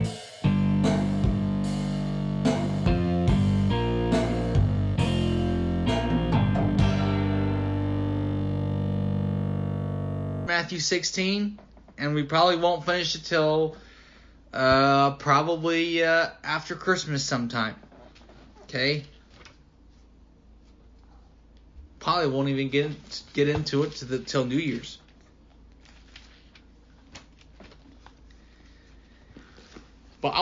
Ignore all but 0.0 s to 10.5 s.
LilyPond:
<<
  \new Staff \with { instrumentName = "Clean electric guitar" } { \clef bass \time 4/4 \key g \minor \tempo 4 = 69 r8 <g, d g>2. <f c' f'>8 | <g, d g>8 <bes, f bes>4 <g, d>8 <f, c f>4 <bes, f bes>8 <g, d g>8 | <g, d g bes d' g'>1 | }
  \new Staff \with { instrumentName = "Fingered electric bass" } { \clef bass \time 4/4 \key g \minor r8 g,,2. f,8 | g,,8 bes,,4 g,,8 f,,4 bes,,8 g,,8 | g,,1 | }
  \new DrumStaff \with { instrumentName = "Drums" } \drummode { \time 4/4 hho4 <hho sn>8 bd8 hho4 <hho sn>8 bd8 | <hho bd>4 <hho sn>8 bd8 hho4 sn16 tommh16 toml16 tomfh16 | <cymc bd>4 r4 r4 r4 | }
>>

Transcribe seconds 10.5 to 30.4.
Matthew 16. And we probably won't finish it till uh, probably uh, after Christmas sometime. Okay? Probably won't even get get into it to the till New Year's. But I